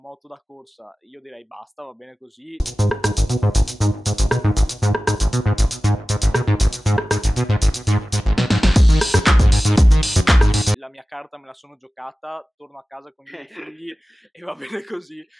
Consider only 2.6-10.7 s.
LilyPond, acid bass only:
\new Staff \with { instrumentName = "Acid bass" } { \clef bass \time 4/4 \key gis \minor \tempo 4 = 118 r16 gis,16 r16 gis,16 gis,,16 b,16 gis,16 gis,,16 r16 gis,16 r16 gis,16 gis,,16 b,16 gis,16 gis,,16 | r16 gis,16 r16 gis,16 gis,,16 b,16 gis,16 gis,,16 r16 gis,16 r16 gis,16 gis,,16 b,16 gis,16 gis,,16 | r16 gis,16 r16 gis,16 gis,,16 b,16 gis,16 gis,,16 r16 gis,16 r16 gis,16 gis,,16 b,16 gis,16 gis,,16 | gis,16 dis16 r16 fis,16 r16 gis,16 gis,16 gis,16 r16 dis16 r16 fis,16 r16 gis,16 gis,16 gis,16 | }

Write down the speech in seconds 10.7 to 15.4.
La mia carta me la sono giocata, torno a casa con i miei figli e va bene così.